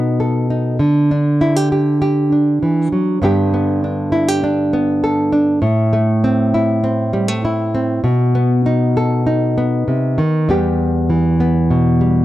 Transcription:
Already playing: B2 B3 D#4 A4
0.20 A4
0.50 D#4
0.79 D3
1.11 D4
1.41 E4
1.56 G4
1.72 G4
2.02 G4
2.32 D4
2.63 E3
2.92 F#3
3.22 G2 D3 B3 D4 G4
3.54 B3
3.84 D4
4.12 E4
4.28 G4
4.44 D4
4.73 B3
5.04 A4
5.33 D4
5.62 A2
5.93 A3
6.24 C4
6.54 E4
6.84 C4
7.13 G3
7.28 A3
7.45 E4
7.75 C4
8.04 B2
8.35 B3
8.66 D#4
8.97 A4
9.27 D#4
9.58 B3
9.88 C3
10.18 D#3
10.49 E2 G3 B3 G4
11.10 E3
11.40 B3
11.71 B2
12.01 G3

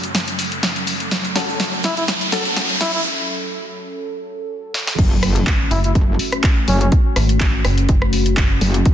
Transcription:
Already playing: F#3 C#4 A4, riser
0.04 closed hi-hat, shaker
0.15 snare, closed hi-hat, shaker
0.28 closed hi-hat, shaker
0.39 open hi-hat, shaker
0.51 closed hi-hat, shaker
0.63 snare, closed hi-hat, shaker
0.76 closed hi-hat, shaker
0.87 open hi-hat, shaker
1.00 closed hi-hat, shaker
1.11 snare, closed hi-hat, shaker
1.24 closed hi-hat, shaker
1.36 C#4 F#4 A4, snare, open hi-hat, shaker
1.49 shaker
1.60 snare, closed hi-hat, shaker
1.73 shaker
1.84 E4, snare, open hi-hat, shaker
1.97 E4, closed hi-hat, shaker
2.08 snare, closed hi-hat, shaker
2.21 closed hi-hat, shaker
2.32 C#4 F#4 A4, snare, open hi-hat, shaker
2.45 closed hi-hat, shaker
2.56 snare, closed hi-hat, shaker
2.70 closed hi-hat, shaker
2.80 E4, snare, open hi-hat, shaker
2.94 E4, closed hi-hat, shaker
4.74 snare
4.87 snare
4.99 F#1 A3 C#4 F#4, kick, closed hi-hat, crash, impact
5.23 cross-stick, open hi-hat
5.36 closed hi-hat
5.47 kick, clap, closed hi-hat
5.71 F#1 E4, open hi-hat
5.84 E4, closed hi-hat
5.95 F#1, kick, closed hi-hat
6.19 open hi-hat
6.32 cross-stick, closed hi-hat
6.44 kick, clap, closed hi-hat
6.68 F#1 C#4, open hi-hat
6.81 C#4, closed hi-hat
6.92 kick, closed hi-hat
7.16 G#1, cross-stick, open hi-hat
7.29 closed hi-hat
7.40 kick, clap, closed hi-hat
7.65 F#1, cross-stick, open hi-hat
7.78 closed hi-hat
7.89 F#1, kick, closed hi-hat
8.02 cross-stick
8.13 open hi-hat
8.26 closed hi-hat
8.37 F#1, kick, clap, closed hi-hat
8.61 F#1, open hi-hat
8.74 closed hi-hat
8.86 F#1, kick, closed hi-hat

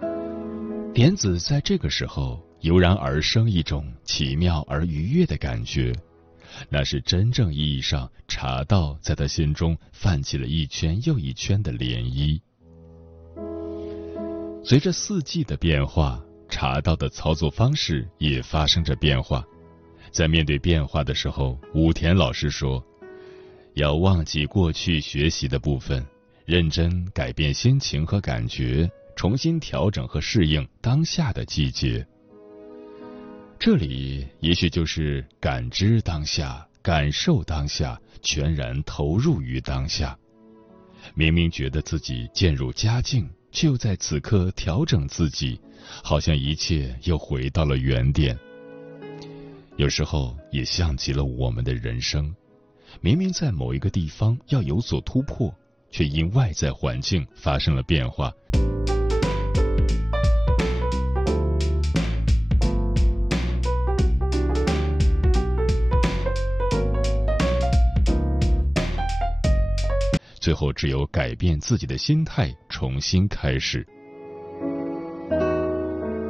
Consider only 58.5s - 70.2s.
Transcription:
58.53 A1 G3 B3 C4 D4, kick, closed hi-hat
58.87 G4, closed hi-hat
59.10 A4, closed hi-hat
59.22 G1 B4, snare, closed hi-hat
59.55 G3 B3 C4 D4 A4, kick, closed hi-hat
59.78 kick
59.89 A1, closed hi-hat
60.13 D5
60.23 kick, closed hi-hat
60.47 B4, kick
60.58 B1 A4, snare, closed hi-hat
60.81 B4
60.92 C2, closed hi-hat
61.16 G4
61.26 D2 F3 G3 C4 E4 A4, closed hi-hat
61.61 closed hi-hat
61.84 closed hi-hat
61.95 A1, snare, closed hi-hat
62.28 kick, closed hi-hat
62.51 kick
62.61 G1 F3 A3 B3, closed hi-hat
62.96 kick, closed hi-hat
63.31 B1, snare, closed hi-hat
63.63 B4, closed hi-hat
63.87 G4
63.98 C2 F#4, kick, closed hi-hat
64.21 G4
64.32 B2 E3 D4 F#4, closed hi-hat
64.50 G#4
64.55 A4, closed hi-hat
64.67 D2 G4, snare, closed hi-hat
65.00 kick, closed hi-hat
65.24 F#4, kick
65.34 B1 G4, closed hi-hat
65.58 A4
65.69 kick, closed hi-hat
65.91 B4, kick
66.03 F#1, snare, closed hi-hat
66.26 C5
66.36 closed hi-hat
66.60 B4
66.71 G#1 F#3 A#3 B3 C#4 A#4, closed hi-hat
66.94 C#5
67.04 closed hi-hat
67.28 D#5
67.40 B1 C#5, snare, closed hi-hat
67.61 F5, closed hi-hat
67.73 kick, closed hi-hat
67.96 kick
68.06 C#2 F3 A#3 B3 D#4, closed hi-hat
68.42 kick, closed hi-hat
68.76 D#1 D#5, snare, closed hi-hat
68.98 G5
69.09 closed hi-hat
69.21 F5
69.44 F#1 D#5, kick, closed hi-hat
69.78 closed hi-hat
69.84 D#5
69.90 C#5
70.01 closed hi-hat
70.13 G#1, snare, closed hi-hat

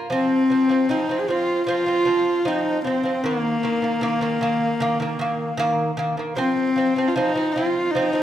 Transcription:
0.10 F3 C4
0.50 F3 C4
0.69 F3 C4
0.89 F3 C4 D#4
1.09 F3 C4
1.20 G#4
1.28 F3 C4 F4
1.66 F3 C4 F4
1.86 F3 C4
2.05 F3 C4
2.45 F3 C4 D#4
2.84 F3 C4
3.03 F3 C4
3.24 D#3 A#3
3.63 D#3 A#3
3.82 D#3 A#3
4.01 D#3 A#3
4.21 D#3 A#3
4.41 D#3 A#3
4.80 D#3 A#3
5.00 D#3 A#3
5.19 D#3 A#3
5.57 D#3 A#3
5.97 D#3 A#3
6.17 D#3 A#3
6.36 F3 C4
6.76 F3 C4
6.96 F3 C4
7.08 F4
7.15 F3 C4 D#4
7.35 F3 C4
7.52 F4
7.56 F3 C4
7.91 F3 D#4
7.96 C4
8.13 F3 C4

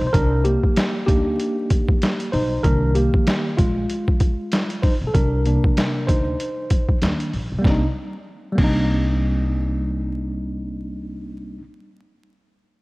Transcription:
0.01 B1
0.07 C5
0.13 C2 D4 A#4, kick, closed hi-hat
0.45 A#3 G4, closed hi-hat
0.64 kick
0.77 snare, closed hi-hat
1.06 D2 A#3 D4 D#4 G4, kick, closed hi-hat
1.40 closed hi-hat
1.70 kick, closed hi-hat
1.89 kick
2.02 snare, closed hi-hat
2.20 closed hi-hat
2.32 B1 D#4 C5, open hi-hat
2.63 C2 D#3 A#3 D4 A#4, kick, closed hi-hat
2.95 A#3 G4, closed hi-hat
3.14 kick
3.26 snare, closed hi-hat
3.57 A#1 G#3 F4, kick, closed hi-hat
3.89 closed hi-hat
4.08 kick
4.20 kick, closed hi-hat
4.52 snare, closed hi-hat
4.70 closed hi-hat
4.82 D#4 C5, kick, open hi-hat
5.01 B1
5.07 A4
5.14 C2 D4 A#4, kick, closed hi-hat
5.45 C3 A#3 D4, closed hi-hat
5.64 kick
5.77 snare, closed hi-hat
6.07 D2 D#4 C5, kick, closed hi-hat
6.40 closed hi-hat
6.70 kick, closed hi-hat
6.89 kick
7.02 D#2 D#3 A#3 D4, snare, closed hi-hat
7.20 closed hi-hat
7.33 A#1, open hi-hat
7.52 B1
7.59 G3 A#3
7.64 C2 C4 D4, kick, snare
7.70 D#4
8.52 G3 A#3
8.58 C2 C4 D4, kick, crash
8.64 D#4

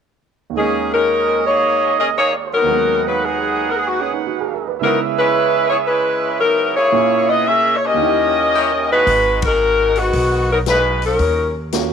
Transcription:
0.50 D#2 D#3
0.55 D#3 G#3 A#3 C#4 G#4 A#4 C#5 D#5
0.61 C#4
0.93 G#3 C#4 D#4 A#4
1.47 A#3 D#4 G#4 C#5
1.62 A#4 C#5
1.99 C#4 G#4 A#4 D#5
2.18 A#3 D#4 G#4 C#5
2.54 F#3 B3 D#4 A#4
2.62 D#2 D#3
2.66 F#3 G#3 D#4 G#4 A#4 B4 F#5
2.71 B3 A#4
3.07 F#3 A#3 D#4 B4
3.25 F#3 B3 D#4 G#4
3.70 A#4
3.77 G#4
3.88 F#4
4.00 C#4 G#4
4.13 D#4
4.27 F#4
4.41 G#4
4.54 A#4
4.67 B4
4.79 C#3 F#3 G#3 B3 E4 G#4 B4 C#5 D#5 E5
4.83 B3 D#4 A#4
5.18 G#3 C#4 E4 B4
5.69 B3 E4 G#4 C#5
5.87 G#3 C#4 E4 B4
6.40 F#3 B3 D#4 A#4
6.77 A#3 E4 G#4 C#5
6.92 A#2 A#3 C#4 E4 G#4 A#4 C#5 E5
7.29 B3 E4 G#4 D#5
7.47 C#4 G#4 A#4 E5
7.76 C#5
7.85 C#4 G4 A#4 D#5
7.94 D#2 D#3
7.99 C#4 E4 G4 C#5 D#5
8.05 G4
8.53 A#3 E4 G4 A#4 C#5 E5
8.71 C#5
8.80 G5
8.89 G#3 D#4 F#4 B4 D#5
9.07 G#1, kick, open hi-hat
9.42 G#3 D#4 F#4 A#4, kick, ride
9.96 D#3 G#3 B3 F#4, open hi-hat
10.13 B1, kick, open hi-hat
10.52 F#3 B3 D#4 A#4
10.66 G#3 D#4 F#4 B4, snare, closed hi-hat
11.02 F#3 C#4 D#4, open hi-hat
11.06 A#4
11.19 D#2, kick, open hi-hat
11.72 A#3 C#4 F4 F#4, snare, closed hi-hat

